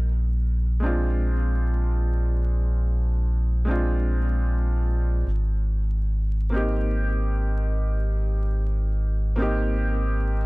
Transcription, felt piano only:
0.80 3.62 G#3 medium
0.80 3.63 C4 medium
0.80 3.64 D4 medium
0.86 3.65 F4 medium
3.65 5.23 G#3 medium
3.65 5.24 C4 medium
3.69 5.25 D4 medium
3.69 5.26 F4 medium
6.50 9.33 A#3 medium
6.50 9.34 C4 medium
6.54 9.35 D#4 medium
6.54 9.36 G4 medium
9.36 10.41 A#3 medium
9.36 10.42 C4 medium
9.36 10.43 D#4 medium
9.42 10.44 G4 medium

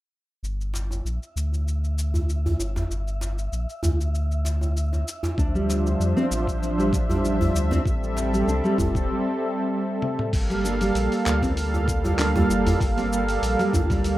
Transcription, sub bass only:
0.43 1.01 G1 medium
1.05 1.19 A#1 medium
1.36 2.56 D2 medium
2.59 2.86 G1 medium
2.90 3.49 G1 medium
3.52 3.66 A#1 medium
3.83 5.03 D2 medium
5.38 5.96 D2 medium
6.00 6.14 F2 medium
6.31 7.51 A1 medium
7.55 7.81 D2 medium
7.86 8.44 A1 loud
8.47 8.61 C2 medium
8.78 9.09 E1 medium
10.33 10.91 G1 medium
10.95 11.09 A#1 medium
11.26 12.46 D2 medium
12.50 12.76 G1 medium
12.81 13.39 G1 medium
13.42 13.56 A#1 medium
13.73 14.18 D2 medium

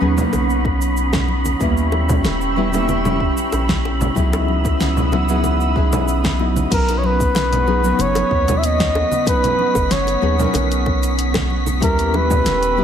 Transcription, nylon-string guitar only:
0.00 0.14 F#3 medium
0.00 0.14 B3 medium
0.00 0.14 C#4 medium
0.00 0.14 D#4 medium
0.00 0.14 G#4 medium
0.17 1.57 F#3 medium
0.17 1.58 A#3 medium
0.17 1.57 B3 medium
0.17 1.58 D#4 medium
1.60 2.52 G3 medium
1.60 2.54 A#3 loud
1.60 2.53 B3 medium
1.60 2.53 C#4 medium
1.60 2.54 E4 medium
2.56 2.69 G3 medium
2.56 2.69 B3 medium
2.56 2.70 C#4 medium
2.56 2.70 E4 medium
2.56 2.70 G4 medium
2.72 4.12 G3 medium
2.72 4.14 A#3 medium
2.72 4.12 B3 medium
2.72 4.13 C#4 medium
2.72 4.13 E4 medium
4.15 5.08 F#3 medium
4.15 5.08 B3 medium
4.15 5.08 D#4 medium
4.15 5.09 E4 medium
4.15 5.09 G#4 loud
5.12 5.24 F#3 medium
5.12 5.25 B3 medium
5.12 5.25 D#4 medium
5.12 5.25 E4 medium
5.12 5.25 F#4 medium
5.28 5.73 F#3 medium
5.28 5.73 B3 medium
5.28 5.73 D#4 medium
5.28 5.73 E4 medium
5.28 5.74 G#4 medium
5.76 6.36 F#3 medium
5.76 6.36 B3 medium
5.76 6.36 D#4 medium
5.76 6.37 E4 medium
5.76 6.37 G#4 loud
6.39 6.68 F#3 medium
6.39 6.68 B3 medium
6.39 6.68 D#4 medium
6.39 6.68 E4 medium
6.39 6.69 G#4 medium
6.70 7.63 F#3 medium
6.70 7.63 B3 medium
6.70 7.64 C#4 medium
6.70 7.64 D#4 medium
6.70 7.65 B4 medium
7.67 7.80 F#3 medium
7.67 7.80 B3 medium
7.67 7.80 C#4 medium
7.67 7.80 D#4 medium
7.67 7.81 G#4 medium
7.83 9.23 F#3 medium
7.83 9.23 B3 medium
7.83 9.23 C#4 medium
7.83 9.24 D#4 medium
7.83 9.24 A#4 medium
9.25 10.18 F#3 medium
9.25 10.18 B3 medium
9.25 10.19 C#4 medium
9.25 10.19 D#4 medium
9.25 10.20 B4 medium
10.21 10.35 F#3 medium
10.21 10.35 B3 medium
10.21 10.35 C#4 medium
10.21 10.35 D#4 medium
10.21 10.35 G#4 medium
10.38 11.78 F#3 medium
10.38 11.78 B3 medium
10.38 11.79 C#4 medium
10.38 11.79 D#4 medium
10.38 11.79 A#4 medium
11.80 12.73 G3 medium
11.80 12.74 B3 medium
11.80 12.74 C#4 medium
11.80 12.75 E4 medium
11.80 12.75 G4 medium
12.77 12.84 G3 medium
12.77 12.84 B3 medium
12.77 12.84 C#4 medium
12.77 12.84 E4 medium
12.77 12.84 G4 medium

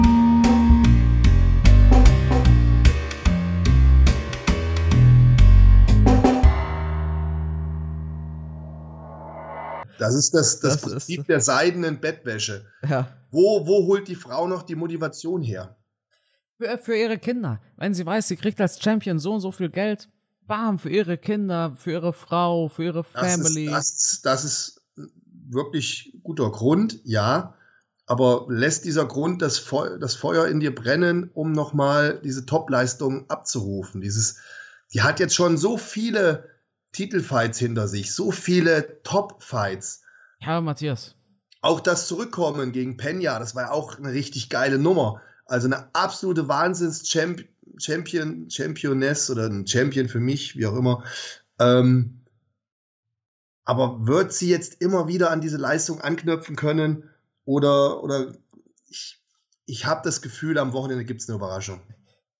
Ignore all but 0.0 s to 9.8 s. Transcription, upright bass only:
0.03 0.42 D#2 medium
0.44 0.83 D2 medium
0.84 1.23 A#1 medium
1.24 1.63 F1 medium
1.64 2.03 G1 medium
2.05 2.44 C2 medium
2.45 2.84 A#1 medium
2.85 3.24 D2 medium
3.25 3.65 F2 medium
3.66 4.06 C2 medium
4.07 4.32 D2 medium
4.33 muted upright bass stroke soft
4.48 4.91 E2 medium
4.91 5.37 E1 medium
5.38 5.87 F#1 medium
5.88 6.21 G#1 medium
6.23 muted upright bass stroke soft
6.43 9.83 D#2 medium

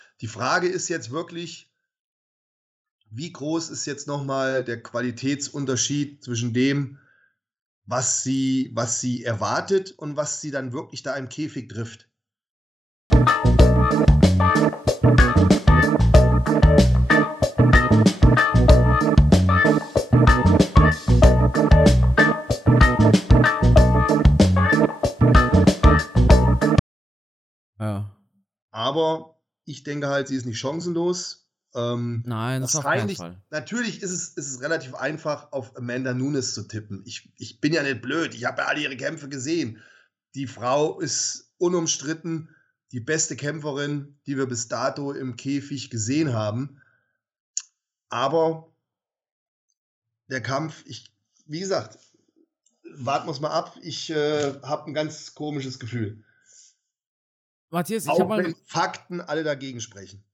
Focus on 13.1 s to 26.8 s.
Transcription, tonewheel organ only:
13.12 13.24 D#3 medium
13.12 13.24 A3 medium
13.12 13.24 D4 medium
13.44 13.56 B2 medium
13.59 13.73 B2 medium
13.76 13.82 A3 soft
13.76 13.82 D4 soft
13.90 14.04 D#3 medium
13.90 14.04 A3 medium
13.90 14.05 D4 medium
14.55 14.68 D#3 loud
14.55 14.68 A3 medium
14.55 14.69 D4 loud
15.03 15.16 D#3 medium
15.03 15.16 A3 medium
15.03 15.16 D4 medium
15.19 15.32 B2 medium
15.35 15.47 D#3 medium
15.35 15.47 A3 medium
15.35 15.48 D4 medium
15.51 15.58 A3 soft
15.51 15.58 D4 soft
15.68 15.80 B2 medium
15.82 15.96 D#3 medium
15.82 15.96 A3 medium
15.82 15.96 D4 medium
16.14 16.28 B2 medium
16.32 16.38 A3 soft
16.32 16.38 D4 soft
16.46 16.60 D#3 medium
16.46 16.60 A3 medium
16.46 16.60 D4 medium
17.10 17.23 D#3 loud
17.10 17.24 A3 medium
17.10 17.24 D4 loud
17.59 17.71 D#3 medium
17.59 17.71 A3 medium
17.59 17.71 D4 medium
17.74 17.87 B2 medium
17.91 18.02 D#3 medium
17.91 18.03 A3 medium
17.91 18.03 D4 medium
18.22 18.34 D#3 medium
18.22 18.34 A3 medium
18.22 18.34 D4 medium
18.54 18.66 B2 medium
18.69 18.82 B2 medium
18.86 18.92 A3 soft
18.86 18.92 D4 soft
19.01 19.14 D#3 medium
19.01 19.14 A3 medium
19.01 19.14 D4 medium
19.64 19.78 D#3 medium
19.64 19.78 A3 medium
19.64 19.78 D4 loud
20.13 20.25 D#3 medium
20.13 20.25 A3 medium
20.13 20.25 D4 medium
20.29 20.42 B2 medium
20.46 20.57 D#3 medium
20.46 20.57 A3 medium
20.46 20.57 D4 medium
20.77 20.88 D#3 medium
20.77 20.88 A3 medium
20.77 20.89 D4 medium
21.09 21.20 B2 medium
21.24 21.37 B2 medium
21.40 21.46 A3 soft
21.40 21.46 D4 medium
21.55 21.68 D#3 medium
21.55 21.68 A3 medium
21.55 21.68 D4 medium
22.18 22.32 D#3 medium
22.18 22.32 A3 medium
22.18 22.32 D4 loud
22.67 22.79 D#3 medium
22.67 22.79 A3 medium
22.67 22.79 D4 medium
22.82 22.95 B2 medium
22.99 23.10 D#3 medium
22.99 23.11 A3 medium
22.99 23.11 D4 medium
23.31 23.42 D#3 medium
23.31 23.42 A3 medium
23.31 23.42 D4 medium
23.62 23.74 B2 medium
23.78 23.90 B2 medium
23.95 24.00 A3 soft
23.95 24.00 D4 soft
24.09 24.22 D#3 medium
24.09 24.22 A3 medium
24.09 24.22 D4 medium
24.72 24.85 D#3 medium
24.72 24.85 A3 medium
24.72 24.85 D4 loud
25.21 25.32 D#3 medium
25.21 25.32 A3 medium
25.21 25.33 D4 medium
25.35 25.48 B2 medium
25.52 25.64 D#3 medium
25.52 25.64 A3 medium
25.52 25.64 D4 medium
25.84 25.96 D#3 medium
25.84 25.96 A3 medium
25.84 25.96 D4 medium
26.16 26.27 B2 medium
26.30 26.43 B2 medium
26.48 26.53 A3 soft
26.48 26.53 D4 soft
26.62 26.75 D#3 medium
26.62 26.75 A3 medium
26.62 26.75 D4 loud

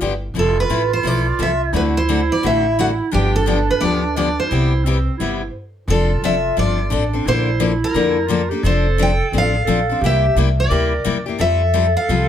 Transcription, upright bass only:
0.00 0.30 G1 medium
0.34 0.62 F1 medium
0.69 0.99 A1 medium
1.04 1.33 B1 medium
1.39 1.68 C2 medium
1.73 2.28 D2 medium
2.43 2.98 A1 medium
3.13 3.68 G1 medium
3.81 4.36 D2 medium
4.51 5.06 C2 medium
5.20 5.47 G1 medium
5.88 6.15 F1 medium
6.22 6.51 F1 medium
6.57 6.86 G1 medium
6.91 7.21 A1 medium
7.26 7.81 A#1 medium
7.94 8.50 F2 medium
8.63 9.19 F1 medium
9.32 9.62 A1 medium
9.67 9.96 A#1 medium
10.01 10.29 C2 medium
10.35 10.65 C2 medium
10.70 10.99 D2 medium
11.05 11.34 E2 medium
11.39 11.94 F2 medium
12.08 12.28 C2 medium

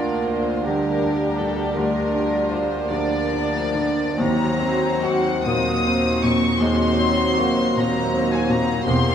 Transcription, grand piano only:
0.00 1.73 D2 soft
0.00 0.52 D4 soft
0.31 0.89 F4 soft
0.67 1.25 D3 soft
1.03 1.62 D4 soft
1.41 2.00 D3 soft
1.77 4.16 D2 soft
2.14 2.75 D4 soft
2.52 3.15 F4 soft
2.91 3.59 D3 soft
3.33 4.03 D4 soft
3.75 4.19 D3 soft
4.18 6.57 D#2 medium
4.59 5.29 C4 soft
5.03 5.71 F#4 soft
5.46 6.09 A#2 soft
5.86 6.47 C4 soft
6.23 6.84 A#2 soft
6.60 8.83 D#2 medium
6.98 7.61 C4 soft
7.36 7.99 F#4 soft
7.76 8.36 A#2 soft
8.14 8.73 C4 soft
8.49 8.87 A#2 soft
8.87 9.14 E2 medium

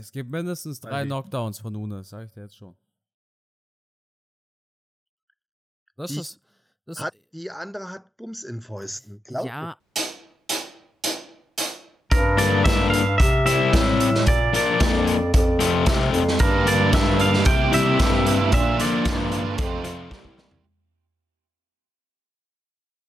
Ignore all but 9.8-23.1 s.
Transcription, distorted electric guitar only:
12.37 12.64 D3 medium
12.37 12.65 G3 medium
12.37 12.65 A#3 medium
12.37 12.65 D4 medium
12.65 13.00 D3 medium
12.65 13.00 G3 medium
12.65 13.00 A#3 medium
12.65 13.01 D4 medium
13.46 13.72 C3 medium
13.46 13.72 G3 medium
13.46 13.72 C4 medium
13.46 13.72 E4 medium
13.73 14.08 C3 medium
13.73 14.08 G3 medium
13.73 14.08 C4 medium
13.73 14.08 E4 medium
14.53 14.79 A#2 medium
14.53 14.79 F3 medium
14.53 14.80 A#3 medium
14.53 14.80 D4 medium
14.80 15.15 A#2 medium
14.80 15.15 F3 medium
14.80 15.15 A#3 medium
14.80 15.15 D4 medium
15.59 15.84 C3 medium
15.59 15.84 F3 medium
15.59 15.85 A3 medium
15.59 15.86 C4 medium
15.86 16.21 C3 medium
15.86 16.21 F3 medium
15.86 16.21 A3 medium
15.86 16.21 C4 medium
16.65 16.92 D3 medium
16.65 16.92 G3 medium
16.65 16.93 A#3 medium
16.65 16.93 D4 medium
16.93 17.28 D3 medium
16.93 17.28 G3 medium
16.93 17.28 A#3 medium
16.93 17.28 D4 medium
17.72 17.98 C3 medium
17.72 17.98 G3 medium
17.72 17.99 C4 medium
17.72 17.99 E4 medium
17.99 18.34 C3 medium
17.99 18.34 G3 medium
17.99 18.34 C4 medium
17.99 18.34 E4 medium
18.80 19.04 D3 medium
18.80 19.05 F3 medium
18.80 19.05 A#3 medium
18.80 19.06 F4 medium
19.06 19.40 D3 medium
19.06 19.40 F3 medium
19.06 19.40 A#3 medium
19.06 19.40 F4 medium
19.84 20.10 F3 medium
19.84 20.10 A3 medium
19.84 20.10 C4 medium
19.84 20.10 F4 medium
20.10 20.45 E3 medium
20.10 20.45 G3 medium
20.10 20.45 C4 medium
20.10 20.45 E4 medium

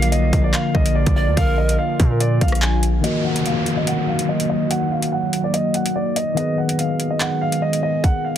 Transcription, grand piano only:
0.00 0.11 F5 medium
0.12 0.42 D#5 medium
0.44 0.53 D5 medium
0.54 0.73 F5 medium
0.74 0.94 D#5 medium
0.95 1.15 D5 medium
1.16 1.36 D5 medium
1.37 1.57 F5 loud
1.58 1.78 D#5 medium
1.79 2.09 F5 medium
2.11 2.20 A#4 medium
2.21 2.40 D5 medium
2.41 2.61 F5 medium
2.62 2.82 G#5 medium
3.04 3.23 D#5 medium
3.25 3.44 F#5 medium
3.45 3.75 F5 medium
3.77 3.87 D#5 medium
3.87 4.07 F#5 medium
4.08 4.28 F5 medium
4.29 4.48 D#5 medium
4.50 4.69 D#5 medium
4.71 4.90 F#5 loud
4.91 5.11 F5 medium
5.12 5.42 F#5 medium
5.44 5.53 D5 medium
5.54 5.73 D#5 medium
5.75 5.94 F#5 medium
5.96 6.15 D5 medium
6.16 6.35 D#5 medium
6.37 6.57 D#5 loud
6.58 6.78 F#5 medium
6.79 7.09 F5 medium
7.11 7.20 D#5 medium
7.21 7.40 F#5 medium
7.41 7.61 F5 medium
7.62 7.81 D#5 medium
7.83 8.03 D#5 medium
8.04 8.23 F#5 loud
8.25 8.37 F5 medium

